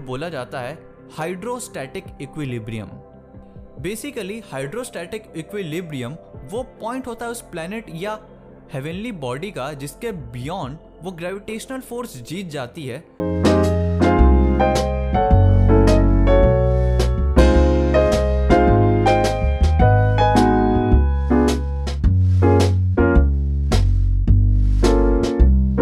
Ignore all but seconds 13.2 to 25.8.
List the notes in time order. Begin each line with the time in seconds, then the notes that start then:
Already playing: F2 D#4 G#4 C5
13.43 G#3 C4 D#4 G4 G#4 D#5, snare, ride
13.63 hi-hat pedal
14.00 G#3 C4 D#4 F4 F5, snare
14.04 G#4 C5
14.19 C2, brush sweep, kick
14.60 C5 D#5 G5
14.75 snare, hi-hat pedal
15.13 G1 A4 C#5 F#5
15.31 F#1, brush sweep, kick
15.68 A3 C#4 E4 A4
15.87 D#5, snare, hi-hat pedal
16.27 F#4 A4 C#5
16.43 B1, brush sweep, kick
16.99 snare, hi-hat pedal
17.18 C#2
17.36 C2 G#3 C4 D#4 F4 C5, kick, ride
17.55 C#2, brush sweep
17.94 G#4 C5 D#5
18.11 C2, snare, hi-hat pedal
18.49 G#3 C4 D#4 F4 G#4 C5 F5, kick, snare
18.67 G#1, brush sweep, kick
19.06 C5 D#5 G5, snare
19.24 snare, hi-hat pedal
19.42 C#2
19.61 D#2, snare
19.79 G#1 B4 D#5 F#5, brush sweep, kick
20.18 B4 D#5 G#5
20.35 G#3 B3 D#4 F#4, snare, hi-hat pedal
20.75 G#2
20.92 C#2, brush sweep, kick
21.30 B3 D4 F4 G#4
21.48 snare, hi-hat pedal
21.87 snare
22.04 F#2, brush sweep, kick
22.42 A#3 C#4 F4 G#4
22.59 snare, hi-hat pedal
22.97 F2 A#3 C#4 F4 A#4
23.15 C#2, brush sweep, kick
23.71 F#1, snare, hi-hat pedal
24.27 G1, brush sweep, kick
24.83 A#3 C#4 F4 A4, snare, hi-hat pedal
25.21 muted upright bass stroke, snare
25.39 C2, brush sweep, kick
25.78 A#3 C4 E4